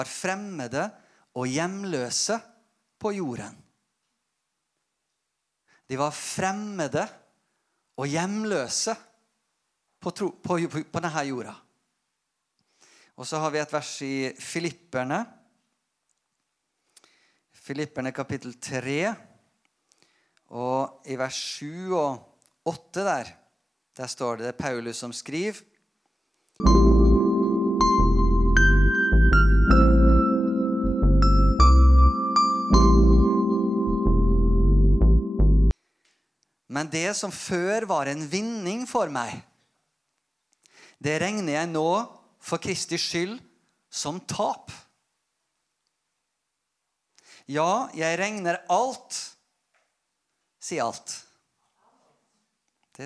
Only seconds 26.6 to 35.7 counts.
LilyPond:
<<
  \new Staff \with { instrumentName = "Synth bell" } { \time 4/4 \key a \minor \tempo 4 = 79 c'''4. c'''4 g'''4 f'''8 | e'''2 e'''8 d'''4 d'''8 | c'''2.~ c'''8 r8 | }
  \new Staff \with { instrumentName = "Tine electric piano" } { \time 4/4 \key a \minor <g a c' e' f' g'>1 | <g a c' e' c''>1 | <g a c' e' g'>1 | }
  \new Staff \with { instrumentName = "Analog synth bass" } { \clef bass \time 4/4 \key a \minor a,,8. r8. e,,16 e,,8. g,,8 r16 a,,16 gis,,8 | a,,8. r8. g,,16 g,,8. c,8. r8. | a,,8. r8. e,,16 e,,8. g,,8 a,,16 r16 gis,,8 | }
>>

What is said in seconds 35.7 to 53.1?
Men det som før var en vinning for meg, det regner jeg nå for Kristi skyld som tap. Ja, jeg regner alt Si alt det